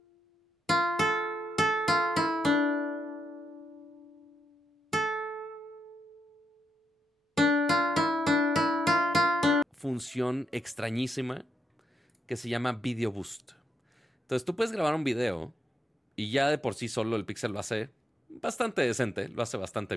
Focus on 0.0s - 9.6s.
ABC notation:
X:1
M:2/4
L:1/16
Q:1/4=50
K:none
V:1 name="Koto"
z2 F A2 A F E | D6 z2 | A8 | D F E D E F F D |]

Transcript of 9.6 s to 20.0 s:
función extrañísima que se llama Video Boost. Entonces tú puedes grabar un video y ya de por sí solo el pixel lo hace bastante decente, lo hace bastante